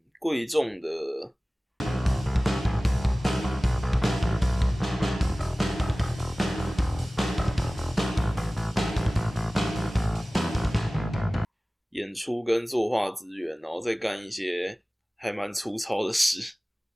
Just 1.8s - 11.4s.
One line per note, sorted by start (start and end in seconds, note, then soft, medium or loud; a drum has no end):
1.86 2.06 B1 medium
2.06 2.19 C2 medium
2.06 kick loud
2.06 open hi-hat medium
2.26 2.39 C2 medium
2.36 kick medium
2.45 2.59 C2 loud
2.45 snare loud
2.45 open hi-hat medium
2.65 2.78 A1 loud
2.65 kick medium
2.85 3.11 C2 medium
2.85 kick loud
2.85 open hi-hat medium
3.05 kick medium
3.24 3.37 C2 medium
3.24 snare loud
3.24 open hi-hat medium
3.44 3.57 C2 medium
3.64 3.77 B1 medium
3.64 kick loud
3.64 open hi-hat medium
3.83 3.96 B1 medium
3.93 kick medium
4.02 4.15 B1 loud
4.02 snare loud
4.02 open hi-hat medium
4.22 4.36 A1 loud
4.22 kick medium
4.42 4.68 B1 loud
4.42 kick loud
4.42 open hi-hat medium
4.62 kick medium
4.80 4.94 B1 medium
4.80 snare medium
5.00 5.14 B1 medium
5.00 snare medium
5.21 5.33 E1 medium
5.21 kick medium
5.21 open hi-hat medium
5.39 5.52 E1 medium
5.39 open hi-hat medium
5.59 5.71 E1 medium
5.59 snare loud
5.59 open hi-hat medium
5.80 5.92 E1 medium
5.80 kick medium
5.80 open hi-hat soft
5.90 kick medium
5.99 6.12 E1 loud
5.99 kick medium
5.99 open hi-hat medium
6.18 6.31 E1 medium
6.18 open hi-hat medium
6.38 6.51 E1 medium
6.38 snare loud
6.38 open hi-hat medium
6.58 6.71 E1 medium
6.58 open hi-hat soft
6.78 7.02 E1 medium
6.78 kick loud
6.78 open hi-hat medium
6.99 open hi-hat medium
7.18 7.30 B1 medium
7.18 snare loud
7.18 open hi-hat medium
7.38 7.50 E1 loud
7.38 kick medium
7.38 open hi-hat medium
7.48 kick medium
7.58 7.70 E1 medium
7.58 kick medium
7.58 open hi-hat medium
7.77 7.89 E1 medium
7.77 open hi-hat medium
7.97 8.09 B1 medium
7.97 snare loud
7.97 open hi-hat medium
8.17 8.29 A1 medium
8.17 kick loud
8.17 open hi-hat medium
8.37 8.49 A1 medium
8.37 open hi-hat medium
8.57 8.69 A1 medium
8.57 open hi-hat medium
8.76 8.88 A1 medium
8.76 snare loud
8.76 open hi-hat medium
8.96 9.08 A1 medium
8.96 kick medium
8.96 open hi-hat medium
9.06 kick medium
9.15 9.28 A1 medium
9.15 kick medium
9.15 open hi-hat medium
9.36 9.48 A1 medium
9.36 open hi-hat medium
9.55 9.67 A1 medium
9.55 snare loud
9.55 open hi-hat medium
9.75 9.87 A1 medium
9.75 open hi-hat medium
9.95 10.19 A1 medium
9.95 kick loud
9.95 open hi-hat medium
10.15 open hi-hat medium
10.35 10.47 E2 medium
10.35 snare loud
10.35 open hi-hat medium
10.55 10.67 A1 medium
10.55 kick medium
10.55 open hi-hat medium
10.65 kick medium
10.74 10.86 A1 medium
10.74 kick loud
10.74 snare medium
10.94 11.07 A1 medium
10.94 high tom medium
11.14 11.27 A1 medium
11.14 mid tom medium
11.34 11.45 A1 medium
11.34 floor tom medium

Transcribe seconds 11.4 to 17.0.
演出跟作画资源，然后再干一些还蛮粗糙的事。